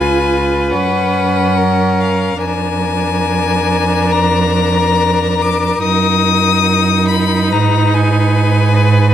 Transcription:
0.00 0.73 C#2 soft
0.00 0.73 F4 soft
0.00 1.58 B4 soft
0.00 0.73 G#5 medium
0.71 2.39 F#2 soft
0.71 2.38 C#4 soft
0.71 2.02 F#5 medium
1.56 2.38 A#4 soft
2.00 2.41 F5 soft
2.38 5.78 F2 soft
2.38 5.77 D4 soft
2.38 7.46 A#4 soft
2.38 4.13 G#5 medium
4.12 5.43 A#5 medium
5.41 5.82 D6 medium
5.82 7.53 F#2 medium
5.82 9.14 D#4 medium
5.82 7.06 D#6 medium
7.08 7.53 B5 medium
7.51 9.14 G#2 medium
7.51 9.14 B4 soft
7.51 7.96 A#5 medium
7.94 9.14 G#5 medium

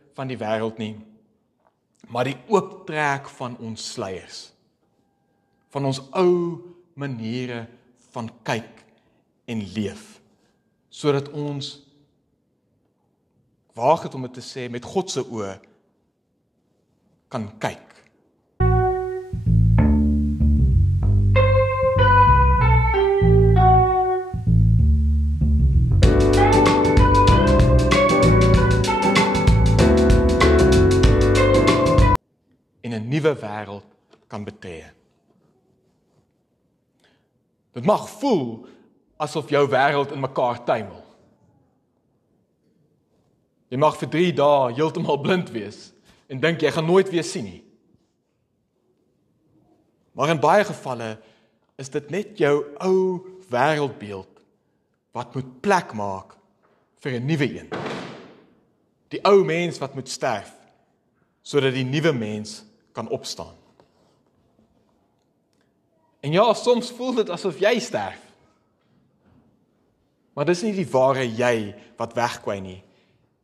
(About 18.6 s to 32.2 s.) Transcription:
18.60 18.75 A1 medium
18.60 19.13 F#4 medium
19.33 muted fingered electric bass stroke soft
19.46 19.78 A1 medium
19.78 20.32 D2 medium
20.40 20.56 D2 medium
20.58 20.70 C2 medium
20.71 20.98 F#1 medium
21.02 21.57 G1 medium
21.36 21.98 C5 medium
21.83 muted fingered electric bass stroke soft
21.96 22.23 G1 medium
21.96 22.61 B4 medium
22.27 22.55 C2 medium
22.59 22.74 B1 medium
22.59 22.92 A4 medium
22.94 23.51 G4 medium
23.21 23.76 A1 medium
23.56 24.13 F#4 medium
24.34 muted fingered electric bass stroke soft
24.47 24.74 A1 medium
24.79 25.33 D2 medium
25.41 25.57 D2 medium
25.59 25.70 C2 medium
25.73 25.88 E1 medium
25.91 26.02 F#1 medium
26.02 26.58 G1 medium
26.02 26.41 A3 medium
26.02 26.41 B3 medium
26.02 26.41 D4 medium
26.02 26.41 F#4 medium
26.02 kick medium
26.02 closed hi-hat medium
26.02 muted conga soft
26.20 closed hi-hat soft
26.33 closed hi-hat medium
26.33 muted conga soft
26.37 26.95 A4 medium
26.53 27.28 A3 medium
26.53 27.29 B3 soft
26.53 27.28 D4 medium
26.53 27.29 G4 medium
26.53 closed hi-hat soft
26.53 high conga medium
26.66 cross-stick medium
26.66 closed hi-hat medium
26.85 muted fingered electric bass stroke soft
26.85 closed hi-hat soft
26.85 low conga soft
26.97 27.24 G1 medium
26.97 27.30 B4 medium
26.97 kick medium
26.97 closed hi-hat medium
26.97 muted conga soft
26.97 high conga medium
27.15 closed hi-hat soft
27.27 27.56 C2 medium
27.27 27.91 B2 medium
27.27 27.91 G3 medium
27.27 27.91 D4 medium
27.27 27.91 E4 medium
27.27 kick medium
27.27 closed hi-hat medium
27.27 muted conga soft
27.27 high conga medium
27.32 27.94 C5 medium
27.47 cross-stick soft
27.47 closed hi-hat soft
27.60 27.75 B1 medium
27.60 kick medium
27.60 closed hi-hat medium
27.79 closed hi-hat soft
27.79 high conga soft
27.91 28.57 C#5 medium
27.91 cross-stick medium
27.91 closed hi-hat medium
28.09 28.21 G3 medium
28.09 28.21 B3 medium
28.09 28.23 D4 medium
28.09 28.23 G4 medium
28.09 closed hi-hat soft
28.09 high conga medium
28.22 28.77 A1 medium
28.22 28.85 G3 medium
28.22 28.85 B3 medium
28.22 28.85 C#4 medium
28.22 28.86 F#4 medium
28.22 closed hi-hat medium
28.22 muted conga soft
28.22 low conga medium
28.41 cross-stick soft
28.41 closed hi-hat soft
28.54 28.65 B4 medium
28.54 kick medium
28.54 closed hi-hat medium
28.54 muted conga soft
28.71 closed hi-hat soft
28.84 30.70 A4 medium
28.84 closed hi-hat medium
28.84 muted conga soft
29.02 29.78 G3 medium
29.02 29.77 B3 medium
29.02 29.79 C#4 medium
29.02 29.79 G4 medium
29.02 closed hi-hat soft
29.02 high conga medium
29.15 cross-stick medium
29.15 closed hi-hat medium
29.15 muted conga soft
29.34 muted fingered electric bass stroke soft
29.34 closed hi-hat soft
29.34 low conga soft
29.47 29.79 A1 medium
29.47 kick medium
29.47 closed hi-hat medium
29.47 high conga medium
29.66 closed hi-hat soft
29.78 30.33 D2 medium
29.78 30.31 B3 medium
29.78 30.31 C4 medium
29.78 30.31 E4 medium
29.78 30.31 F#4 medium
29.78 closed hi-hat medium
29.78 muted conga soft
29.78 high conga medium
29.97 closed hi-hat soft
30.10 kick medium
30.10 closed hi-hat medium
30.10 muted conga soft
30.29 closed hi-hat soft
30.29 high conga soft
30.40 30.57 D2 medium
30.40 30.56 A3 medium
30.40 30.56 C4 medium
30.40 30.56 E4 medium
30.40 30.57 F#4 medium
30.40 cross-stick medium
30.40 closed hi-hat medium
30.59 30.71 C2 medium
30.59 30.95 A3 medium
30.59 30.96 C4 medium
30.59 30.96 E4 medium
30.59 30.96 F#4 medium
30.59 closed hi-hat soft
30.59 high conga medium
30.72 31.00 F#1 medium
30.72 closed hi-hat medium
30.72 muted conga soft
30.72 low conga medium
30.91 closed hi-hat soft
31.03 31.58 G1 medium
31.03 31.42 A3 medium
31.03 31.42 B3 medium
31.03 31.42 D4 medium
31.03 31.43 F#4 medium
31.03 kick medium
31.03 closed hi-hat medium
31.03 muted conga soft
31.21 closed hi-hat soft
31.35 32.01 C5 medium
31.35 closed hi-hat medium
31.54 32.15 B2 medium
31.54 32.15 A3 medium
31.54 32.15 D4 medium
31.54 32.15 E4 medium
31.54 closed hi-hat soft
31.54 high conga medium
31.67 cross-stick medium
31.67 closed hi-hat medium
31.67 muted conga soft
31.85 muted fingered electric bass stroke soft
31.85 closed hi-hat soft
31.85 low conga medium
31.98 32.15 G1 medium
31.98 32.15 B4 medium
31.98 kick medium
31.98 closed hi-hat medium
31.98 high conga medium

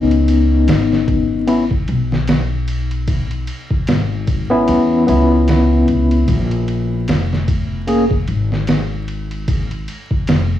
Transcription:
0.00 0.65 C#2 medium
0.00 1.43 B3 medium
0.00 1.44 C#4 medium
0.00 1.44 D#4 medium
0.11 ride soft
0.28 ride medium
0.68 1.85 G#1 medium
0.68 snare loud
0.68 ride medium
0.92 snare soft
1.08 kick medium
1.08 ride medium
1.47 1.63 B3 medium
1.47 1.64 C#4 medium
1.47 1.64 E4 medium
1.47 ride medium
1.71 kick medium
1.88 3.45 B1 medium
1.88 ride medium
2.12 snare soft
2.27 snare loud
2.27 ride medium
2.68 ride medium
2.91 ride soft
3.07 kick loud
3.07 ride medium
3.31 ride soft
3.47 ride medium
3.71 kick medium
3.87 4.65 G#1 medium
3.87 snare loud
3.87 ride medium
4.27 kick medium
4.27 ride medium
4.50 5.03 B3 medium
4.50 5.04 C#4 medium
4.50 5.04 E4 loud
4.68 5.04 E2 medium
4.68 ride medium
5.07 5.85 C#2 loud
5.07 6.25 B3 medium
5.07 6.26 C#4 medium
5.07 6.26 E4 medium
5.07 ride medium
5.48 snare medium
5.48 ride medium
5.88 6.24 C#2 medium
5.88 ride medium
6.11 ride soft
6.28 7.05 A#1 medium
6.28 kick loud
6.28 ride medium
6.51 ride soft
6.68 ride medium
7.08 8.25 F1 medium
7.08 snare loud
7.08 ride medium
7.33 snare soft
7.48 kick medium
7.48 ride medium
7.87 8.03 A#3 medium
7.87 8.04 C#4 medium
7.87 8.04 G#4 medium
7.87 ride medium
8.11 kick medium
8.28 9.85 G#1 medium
8.28 ride medium
8.52 snare soft
8.67 snare loud
8.67 ride medium
9.08 ride medium
9.31 ride soft
9.48 kick loud
9.48 ride medium
9.71 ride soft
9.88 ride medium
10.11 kick medium
10.28 10.60 F1 medium
10.28 snare loud
10.28 ride medium

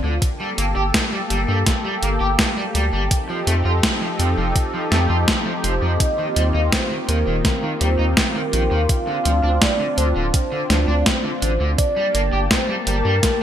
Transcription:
0.00 0.20 D2 medium
0.00 0.13 D3 loud
0.00 0.18 C4 medium
0.00 0.19 D4 medium
0.00 0.18 F4 medium
0.22 3.08 A#3 medium
0.22 8.85 G4 medium
0.22 3.08 A4 medium
0.22 kick loud
0.22 closed hi-hat loud
0.40 0.49 G3 medium
0.58 0.74 G1 loud
0.58 0.63 A#3 medium
0.58 closed hi-hat medium
0.76 0.92 G1 medium
0.76 0.82 G4 loud
0.94 kick loud
0.94 snare loud
0.94 closed hi-hat medium
1.12 1.18 G3 loud
1.30 1.46 G1 medium
1.30 1.39 G3 medium
1.30 closed hi-hat medium
1.48 1.64 G2 medium
1.48 1.57 G3 loud
1.66 kick loud
1.66 snare medium
1.66 closed hi-hat medium
1.84 1.94 G3 medium
2.02 2.18 G1 medium
2.02 2.08 A#3 medium
2.02 closed hi-hat medium
2.20 2.36 G1 medium
2.20 2.26 G4 loud
2.39 kick loud
2.39 snare loud
2.39 closed hi-hat medium
2.57 2.62 G3 loud
2.75 2.91 D2 loud
2.75 2.84 G3 medium
2.75 closed hi-hat medium
2.93 3.09 G1 medium
2.93 3.02 G3 loud
3.11 5.97 F3 medium
3.11 11.75 C4 medium
3.11 5.97 D#4 medium
3.11 5.97 A4 medium
3.11 kick loud
3.11 closed hi-hat medium
3.29 3.38 F3 medium
3.47 3.63 F2 medium
3.47 3.53 A3 medium
3.47 closed hi-hat medium
3.65 3.81 F2 medium
3.65 3.71 F4 loud
3.83 kick loud
3.83 snare loud
3.83 closed hi-hat loud
4.01 4.07 F3 loud
4.19 4.35 F2 medium
4.19 4.28 F3 medium
4.19 closed hi-hat medium
4.37 4.53 F1 medium
4.37 4.47 F3 loud
4.56 kick loud
4.56 closed hi-hat medium
4.74 4.83 F3 medium
4.92 5.08 F2 loud
4.92 4.97 A3 medium
4.92 snare medium
4.92 closed hi-hat medium
5.10 5.26 F2 medium
5.10 5.15 F4 loud
5.28 kick loud
5.28 snare loud
5.28 closed hi-hat medium
5.46 5.51 F3 loud
5.64 5.80 F1 medium
5.64 5.73 F3 medium
5.64 closed hi-hat medium
5.82 5.98 F2 medium
5.82 5.91 F3 loud
6.00 8.86 D#3 medium
6.00 8.86 A#3 medium
6.00 11.74 F4 medium
6.00 6.74 D#5 loud
6.00 kick loud
6.00 closed hi-hat medium
6.18 6.27 D#3 medium
6.36 6.52 D#2 loud
6.36 6.42 G3 medium
6.36 closed hi-hat medium
6.54 6.70 D#2 medium
6.54 6.60 D#4 loud
6.72 7.10 C5 loud
6.72 kick loud
6.72 snare loud
6.72 closed hi-hat medium
6.91 6.96 D#3 loud
7.09 7.24 D#2 medium
7.09 7.18 D#3 medium
7.09 7.44 A#4 medium
7.09 closed hi-hat medium
7.27 7.43 D#1 medium
7.27 7.36 D#3 loud
7.45 7.82 A#4 loud
7.45 kick loud
7.45 snare medium
7.45 closed hi-hat medium
7.63 7.72 D#3 medium
7.81 7.97 D#2 loud
7.81 7.86 G3 medium
7.81 8.10 C5 loud
7.81 closed hi-hat medium
7.99 8.15 D#2 medium
7.99 8.04 D#4 loud
8.10 8.19 C5 medium
8.17 8.91 A#4 loud
8.17 kick loud
8.17 snare loud
8.17 closed hi-hat medium
8.35 8.41 D#3 loud
8.53 8.69 A#1 loud
8.53 8.62 D#3 medium
8.53 closed hi-hat medium
8.71 8.87 D#2 medium
8.71 8.80 D#3 loud
8.89 11.76 D4 medium
8.89 9.63 F5 loud
8.89 kick loud
8.89 closed hi-hat medium
9.07 9.16 D3 medium
9.25 9.41 D2 loud
9.25 9.31 F3 medium
9.25 closed hi-hat medium
9.43 9.59 D2 medium
9.43 9.49 D4 loud
9.62 9.99 D5 loud
9.62 kick loud
9.62 snare loud
9.62 closed hi-hat medium
9.80 9.85 D3 loud
9.98 10.14 D2 loud
9.98 10.07 D3 medium
9.98 10.71 C5 loud
9.98 closed hi-hat medium
10.16 10.32 D1 medium
10.16 10.25 D3 loud
10.34 kick loud
10.34 closed hi-hat medium
10.52 10.61 D3 medium
10.70 10.86 D2 medium
10.70 10.75 F3 medium
10.70 11.07 D5 loud
10.70 snare medium
10.70 closed hi-hat medium
10.88 11.04 D2 medium
10.88 10.93 D4 loud
11.06 11.78 C5 loud
11.06 kick loud
11.06 snare loud
11.06 closed hi-hat medium
11.24 11.30 D3 loud
11.42 11.58 A1 medium
11.42 11.51 D3 medium
11.42 closed hi-hat medium
11.60 11.76 D2 medium
11.60 11.69 D3 loud
11.78 13.43 A#3 medium
11.78 13.43 G4 medium
11.78 12.47 D5 loud
11.78 13.43 A5 medium
11.78 kick loud
11.78 closed hi-hat medium
11.96 12.06 G3 medium
12.15 12.30 G1 medium
12.15 12.20 A#3 medium
12.15 closed hi-hat medium
12.33 12.49 G1 medium
12.33 12.38 G4 loud
12.51 12.84 C5 medium
12.51 kick loud
12.51 snare loud
12.51 closed hi-hat loud
12.69 12.74 G3 loud
12.87 13.03 G1 medium
12.87 12.96 G3 medium
12.87 13.43 A#4 loud
12.87 closed hi-hat medium
13.05 13.21 G2 medium
13.05 13.14 G3 loud
13.23 kick loud
13.23 snare medium
13.23 closed hi-hat medium

